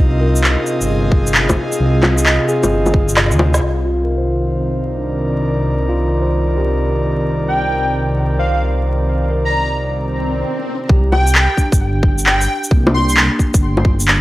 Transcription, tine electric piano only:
Already playing: D#4 G4
0.21 A#4
2.25 D#5
2.48 G#4
3.85 F4
4.04 A#4
4.17 C5
4.98 D4
5.89 F4
6.09 A#4
6.22 C5
6.57 G4
8.39 C5
9.30 A#4
9.50 D5
10.89 G4
11.57 D4
12.71 A#3
12.91 D4

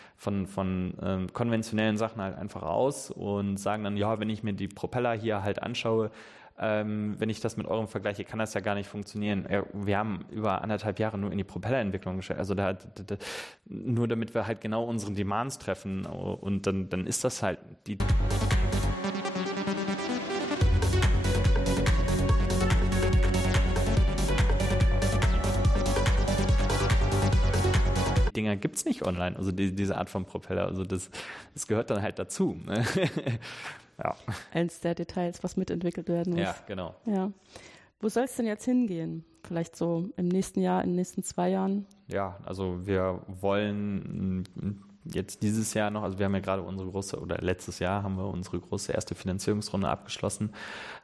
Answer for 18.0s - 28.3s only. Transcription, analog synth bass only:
18.20 G1
18.30 G1
18.41 G1
18.62 G1
18.72 G1
18.83 G1
20.72 F#1
20.82 F#1
20.93 F#1
21.14 F#1
21.24 F#1
21.35 F#1
21.56 F#1
21.66 F#1
21.77 F#1
21.98 E1
22.08 F#1
22.19 F#1
22.40 F#1
22.50 F#1
22.61 F#1
22.82 F#1
22.92 F#1
23.02 F#1
23.23 F#1
23.34 F#1
23.44 F#1
23.65 E1
23.76 F#1
23.86 F#1
24.07 G1
24.18 G1
24.28 G1
24.49 G1
24.60 G1
24.70 G1
24.91 G1
25.02 G1
25.12 G1
25.33 D1
25.44 G1
25.54 G1
25.75 G1
25.86 G1
25.96 G1
26.17 G1
26.28 G1
26.38 G1
26.59 G1
26.70 G1
26.80 G1
27.01 G1
27.12 G1
27.22 G1
27.43 F#1
27.54 F#1
27.64 F#1
27.85 F#1
27.95 F#1
28.06 F#1
28.27 F#1

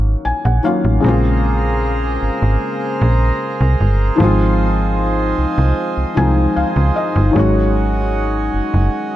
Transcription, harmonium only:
1.04 G#4 A#4 C5 A#5
4.20 F4 D#5 G#5
7.35 F#4 C#5

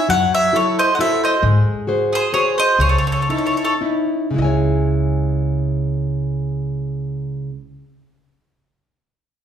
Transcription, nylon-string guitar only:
0.09 F#3
0.52 E4 F#4 A4
0.99 E4 F#4 A4
1.42 G#3
1.87 F#4 G#4 C5
2.33 F#4 G#4 C5
2.78 C#3
3.29 C#4 D#4 E4
3.81 C#4 D#4 E4
4.31 C#3 G#3
4.36 E4 D#5
4.42 C#5 G#5

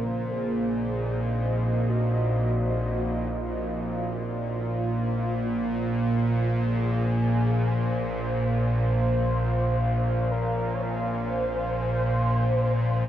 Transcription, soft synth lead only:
Already playing: A#4
0.31 G#4
1.89 F#4
2.41 F#4
4.51 F4
6.66 G#4
7.71 C5
8.74 C5
10.31 A#4
10.74 C#5
10.82 C5

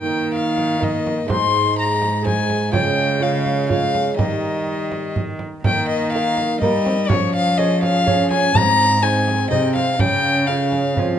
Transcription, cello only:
Already playing: D#3
1.31 G#2
2.73 C#3
4.18 D#3
5.64 D#3
6.60 G3
7.09 F3
8.54 G#2
9.51 C3
9.99 C#3
10.97 F3

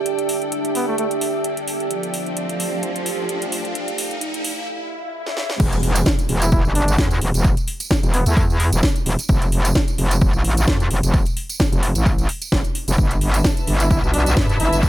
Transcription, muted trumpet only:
0.75 B3
0.88 A3
0.98 A3
6.42 E4
6.52 E4
6.75 D4
8.14 B3
8.26 A3
8.37 A3
13.80 E4
13.91 E4
14.14 D4
14.60 E4

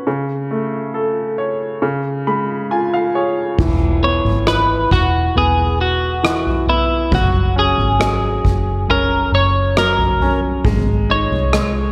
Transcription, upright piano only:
0.07 C#3
0.51 A3
0.94 A4
1.38 C#5
1.82 C#3
2.27 G#3 B5
2.71 F4 G#5
2.94 F5
3.15 G#4 C#5
3.60 E3
4.03 B3
4.47 E3
5.36 B3
6.23 E3
6.69 B3
7.13 F#3
7.56 C#4
8.00 F#3
8.89 C#4
9.77 F#3
10.22 C#4
10.65 G#3
11.10 D#4
11.53 G#3

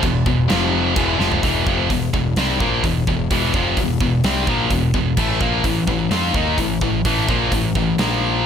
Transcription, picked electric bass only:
0.03 E1
0.26 E1
0.51 F1
0.96 E1
1.19 F1
1.43 E1
1.66 F1
1.90 E1
2.14 E1
2.36 C2
2.61 A#1
2.83 E1
3.07 E1
3.31 E1
3.54 F1
3.77 E1
4.01 E1
4.24 C2
4.48 A#1
4.71 E1
4.94 E1
5.17 A1
5.41 A#1
5.64 A1
5.88 A1
6.11 F2
6.34 D#2
6.58 A1
6.82 A1
7.05 A1
7.29 A#1
7.52 A1
7.75 A1
8.00 A#1

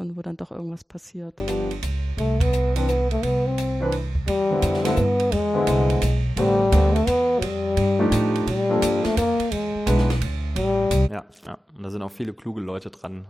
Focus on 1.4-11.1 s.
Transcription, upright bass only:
Already playing: G1
1.83 C#2
2.17 C2
3.23 C2
4.27 E2
4.62 F2
4.97 G2
5.32 E2
5.67 C2
6.02 B1
6.37 A1
6.72 D2
7.07 E2
7.41 F2
7.77 G2
8.11 A2
8.47 A#2
8.82 G2
9.05 muted upright bass stroke
9.17 F2
9.39 muted upright bass stroke
9.52 E2
9.75 muted upright bass stroke
9.86 B1
10.21 D2
10.56 A1
10.91 C2

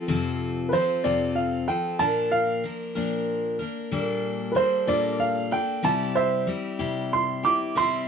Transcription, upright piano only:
0.69 B4
0.73 C5
1.04 D5
1.35 F5
1.68 G5
1.99 A5
2.31 F5
4.52 B4
4.56 C5
4.88 D5
5.20 F5
5.52 G5
5.85 A5
6.15 C5 E5
7.13 C6
7.45 D6
7.77 C6

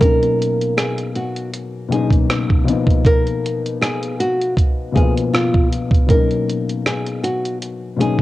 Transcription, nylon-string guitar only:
0.01 A#4
0.77 G#4
1.16 F#4
1.92 G#4
3.06 A#4
3.81 G#4
4.20 F#4
4.95 G#4
5.34 F4
6.10 A#4
6.86 G#4
7.23 F#4
8.00 G#4

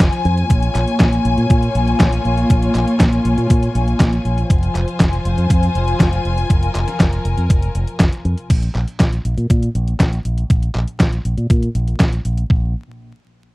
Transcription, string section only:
Already playing: F3 F4 C5 G#5
0.50 A#3 F4 C#5
4.50 F3 F4 C5 G#5
6.50 A#4

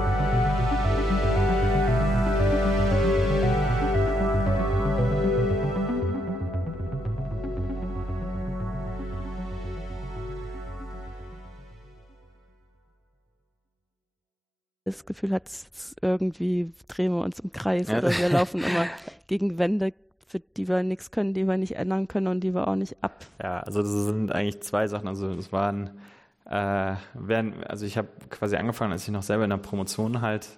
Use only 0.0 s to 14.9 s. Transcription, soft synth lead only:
Already playing: F#5
0.84 E5
1.36 F#5
1.88 E5
2.39 D5
2.91 C#5
3.43 F#5
3.94 E5
4.46 C#5
4.98 B4

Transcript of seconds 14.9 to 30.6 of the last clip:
das Gefühl hattest, irgendwie drehen wir uns im Kreis ja. oder wir laufen immer gegen Wände, für die wir nichts können, die wir nicht ändern können und die wir auch nicht ab. Ja, also das sind eigentlich zwei Sachen. Also es waren äh, während, also ich habe quasi angefangen, als ich noch selber in der Promotion halt